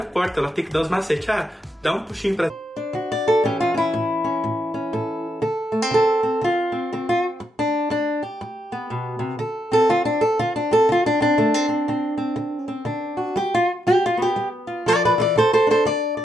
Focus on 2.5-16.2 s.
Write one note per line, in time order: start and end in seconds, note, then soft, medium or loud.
2.50 2.91 D3 medium
2.50 3.11 C5 soft
2.76 3.43 D4 medium
2.93 3.40 D3 medium
2.93 3.27 F#4 medium
3.12 3.45 D5 medium
3.28 3.45 A4 medium
3.44 3.90 A2 medium
3.44 5.43 E3 medium
3.44 3.73 C#4 medium
3.44 3.60 G4 medium
3.60 3.77 F4 medium
3.74 4.23 C#4 soft
3.74 5.26 E4 loud
3.94 4.40 A2 medium
4.24 4.73 C#4 soft
4.44 4.90 A2 medium
4.74 5.41 C#4 soft
4.93 5.39 A2 medium
4.93 5.41 A4 soft
5.42 5.88 D3 medium
5.42 5.92 A4 medium
5.72 5.82 A3 soft
5.82 6.22 C4 soft
5.91 6.38 D3 medium
5.91 6.43 A4 medium
6.23 6.71 C4 soft
6.41 6.88 D3 medium
6.41 7.08 F4 medium
6.72 6.92 C4 soft
6.93 7.38 D3 medium
6.93 7.40 C4 medium
7.09 7.25 F4 medium
7.40 7.87 G2 medium
7.59 7.90 D4 medium
7.90 8.36 G2 medium
7.90 8.21 D4 medium
8.23 9.38 G4 soft
8.41 8.87 G2 medium
8.72 9.38 B3 medium
8.90 9.19 B2 medium
9.19 9.38 C3 medium
9.39 9.85 D3 medium
9.39 9.73 A4 medium
9.72 10.70 C4 medium
9.72 9.90 A4 loud
9.89 10.35 D3 medium
9.89 10.05 F4 loud
10.05 10.22 D4 medium
10.21 10.38 A4 medium
10.39 10.85 D3 medium
10.39 10.55 F4 loud
10.56 10.72 D4 medium
10.71 11.19 C4 soft
10.71 10.89 A4 loud
10.89 11.35 D3 medium
10.89 11.06 F4 medium
11.06 11.21 D4 loud
11.20 11.37 C4 soft
11.20 12.71 D4 loud
11.38 11.84 D3 medium
11.38 11.54 A3 medium
11.54 11.67 C4 soft
11.69 11.88 C4 medium
11.88 12.34 D3 medium
11.88 12.16 C4 soft
12.18 12.67 C4 soft
12.36 12.83 D3 medium
12.68 13.35 C4 soft
12.85 13.32 D3 medium
12.85 13.37 D4 soft
13.17 13.37 F#4 soft
13.36 13.82 G3 medium
13.36 13.54 G4 medium
13.54 13.71 F4 medium
13.87 14.33 G3 medium
13.87 14.04 G4 medium
14.06 14.21 F4 medium
14.17 14.86 B3 soft
14.22 14.48 G4 loud
14.36 14.82 G3 medium
14.67 15.34 F4 soft
14.86 15.16 F3 medium
14.86 14.92 B4 loud
14.86 15.04 D5 loud
15.05 15.12 B4 medium
15.05 15.20 D5 medium
15.18 15.37 E3 medium
15.18 15.37 D5 loud
15.36 15.82 D3 medium
15.36 15.53 A4 medium
15.36 15.52 C5 loud
15.53 15.69 A4 medium
15.53 15.69 C5 loud
15.67 16.24 D4 soft
15.67 15.86 A4 medium
15.71 15.86 C5 medium
15.85 16.24 D3 medium
15.85 16.16 D5 loud
16.17 16.24 D5 soft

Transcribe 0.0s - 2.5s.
porta. Ela tem que dar os macetes. Ah, dá um puxinho pra